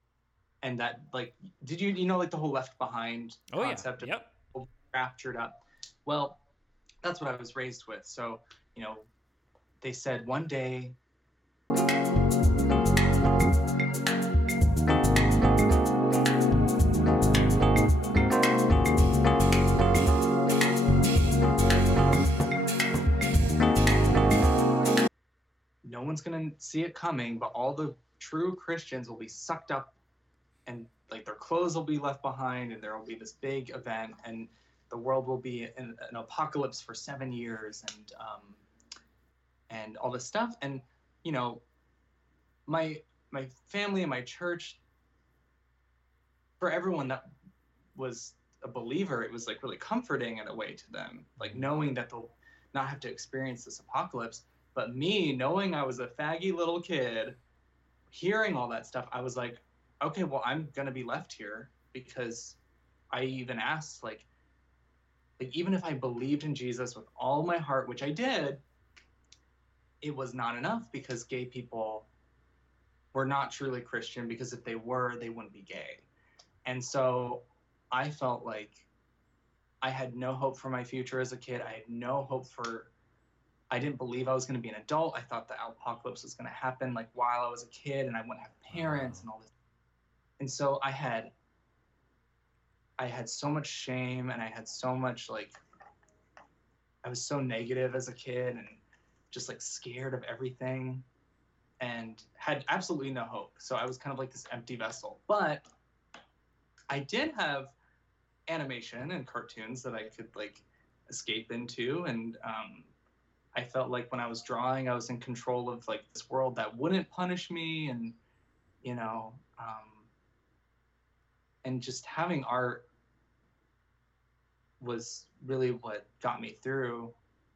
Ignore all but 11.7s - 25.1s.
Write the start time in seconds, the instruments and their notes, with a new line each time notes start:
Already playing: string machine C#3 F#3 A#3 F5
11.74 tine electric piano A#3 C#4 F4 F#4, cabasa
11.79 tine electric piano G#4
11.89 finger snap, cabasa
12.05 cabasa
12.16 fretless electric bass F#1
12.31 cabasa
12.43 fretless electric bass F#1, kick, cabasa
12.58 fretless electric bass C#2, cabasa
12.69 tine electric piano A#3 C#4 F4 F#4 G#4
12.86 fretless electric bass F#1, cabasa
12.97 finger snap, cabasa
13.13 cabasa
13.24 fretless electric bass F#1, tine electric piano A#3 C#4 F4 F#4 G#4
13.40 fretless electric bass F#2, cabasa, claves
13.52 kick, cabasa
13.68 cabasa
13.80 claves
13.94 cabasa
14.07 finger snap, cabasa
14.22 cabasa
14.34 kick
14.49 cabasa, claves
14.61 fretless electric bass G#1, string machine C3 G#3 F#4, kick, cabasa
14.76 fretless electric bass D#2, cabasa
14.88 tine electric piano A#3 C4 D#4 F#4 G#4
15.04 fretless electric bass G#1, cabasa
15.16 finger snap, cabasa
15.31 cabasa
15.42 fretless electric bass G#1, tine electric piano A#3 C4 D#4 F#4 G#4
15.58 fretless electric bass G#2, cabasa, claves
15.69 tine electric piano A#3 C4 D#4 F#4 G#4, kick, cabasa
15.86 cabasa
16.11 tine electric piano A#3 C4 D#4 F#4, cabasa
16.15 tine electric piano G#4
16.26 finger snap, cabasa
16.41 cabasa
16.52 fretless electric bass G#1
16.68 cabasa
16.80 fretless electric bass G#1, kick, cabasa
16.94 fretless electric bass D#2, cabasa
17.06 tine electric piano A#3 C4 D#4 F#4 G#4
17.22 fretless electric bass G#1, cabasa
17.34 finger snap, cabasa
17.50 cabasa
17.60 fretless electric bass G#1, tine electric piano A#3 C4 D#4 F#4 G#4
17.76 fretless electric bass G#2, cabasa, claves
17.89 kick, cabasa
18.04 cabasa
18.15 fretless electric bass G#2, tine electric piano A#3 C4 D#4 F#4 A#4, kick, claves
18.30 tine electric piano A#3 C4 D#4 F#4 C5, cabasa
18.43 finger snap, cabasa
18.58 cabasa
18.70 fretless electric bass G#1, tine electric piano A#3 C#4 F4 F#4 G#4, kick
18.85 fretless electric bass D#2, cabasa, claves
18.97 fretless electric bass F#1, string machine C#3 F#3 A#3 F5, kick, open hi-hat, cabasa
19.13 fretless electric bass C#2, cabasa
19.25 tine electric piano A#3 C#4 F4 F#4 G#4
19.40 fretless electric bass F#1, open hi-hat, cabasa
19.52 finger snap, open hi-hat, cabasa
19.67 cabasa
19.79 fretless electric bass F#1, tine electric piano A#3 C#4 F4 F#4 G#4
19.94 fretless electric bass F#2, open hi-hat, high conga, cabasa, claves
20.06 tine electric piano A#3 C#4 F4 F#4 G#4, kick, open hi-hat, cabasa
20.22 cabasa
20.47 tine electric piano A#3 C#4 F4 F#4, open hi-hat, cabasa
20.52 tine electric piano G#4
20.61 finger snap, cabasa
20.76 cabasa
20.88 fretless electric bass F#1
21.03 open hi-hat, high conga, cabasa
21.16 fretless electric bass F#1, kick, open hi-hat, cabasa
21.31 fretless electric bass C#2, cabasa
21.42 tine electric piano A#3 C#4 F4 F#4 G#4
21.58 fretless electric bass F#1, open hi-hat, cabasa
21.70 finger snap, open hi-hat, cabasa
21.86 cabasa
21.96 fretless electric bass F#1, tine electric piano A#3 C#4 F4 F#4 G#4
22.13 fretless electric bass F#2, open hi-hat, high conga, low conga, cabasa, claves
22.25 kick, open hi-hat, cabasa
22.40 low conga, cabasa
22.52 claves
22.68 open hi-hat, cabasa
22.79 finger snap, open hi-hat, cabasa
22.94 low conga, cabasa
23.07 kick
23.21 open hi-hat, high conga, cabasa, claves
23.34 fretless electric bass G#1, string machine C3 G#3 F#4, kick, open hi-hat, cabasa
23.49 fretless electric bass D#2, cabasa
23.60 tine electric piano A#3 C4 D#4 F#4 G#4
23.76 fretless electric bass G#1, open hi-hat, cabasa
23.87 finger snap, open hi-hat, cabasa
24.04 cabasa
24.15 fretless electric bass G#1, tine electric piano A#3 C4 D#4 F#4 G#4
24.31 fretless electric bass G#2, open hi-hat, high conga, cabasa, claves
24.42 tine electric piano A#3 C4 D#4 F#4 G#4, kick, open hi-hat, cabasa
24.58 cabasa
24.83 tine electric piano A#3 C4 D#4 F#4, open hi-hat, cabasa
24.88 tine electric piano G#4
24.97 finger snap, open hi-hat, cabasa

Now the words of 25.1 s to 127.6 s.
no one's going to see it coming, but all the true Christians will be sucked up and like their clothes will be left behind and there will be this big event and the world will be in an apocalypse for 7 years and um and all this stuff and you know my my family and my church for everyone that was a believer, it was like really comforting in a way to them, like knowing that they'll not have to experience this apocalypse. But me, knowing I was a faggy little kid, hearing all that stuff, I was like, okay, well, I'm gonna be left here because I even asked, like, like even if I believed in Jesus with all my heart, which I did, it was not enough because gay people were not truly Christian because if they were, they wouldn't be gay. And so I felt like I had no hope for my future as a kid. I had no hope for I didn't believe I was going to be an adult. I thought the apocalypse was going to happen like while I was a kid and I wouldn't have parents and all this. And so I had I had so much shame and I had so much like I was so negative as a kid and just like scared of everything and had absolutely no hope. So I was kind of like this empty vessel. But I did have animation and cartoons that I could like escape into and um, I felt like when I was drawing I was in control of like this world that wouldn't punish me and you know um, and just having art was really what got me through